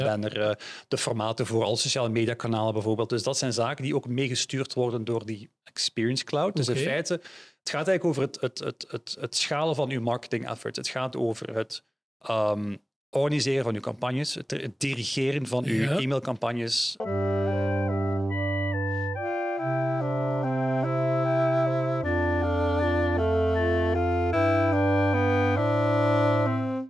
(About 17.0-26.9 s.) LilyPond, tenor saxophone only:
\new Staff \with { instrumentName = "Tenor saxophone" } { \time 6/8 \key c \major \tempo 4. = 48 g4. r4 f'8 | e'8 d'8 c'8 e'4. | d'4. a4 f'8 | e'8 d'8 b8 d'4 c'8 | }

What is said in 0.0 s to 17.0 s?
banner, eh, de formaten voor alle sociale media kanalen bijvoorbeeld. Dus dat zijn zaken die ook meegestuurd worden door die Experience Cloud. Dus in feite, het gaat eigenlijk over het, het, het, het, het schalen van uw marketing efforts. Het gaat over het ehm, organiseren van uw campagnes, het, dirigeren van uw Ja. e-mailcampagnes.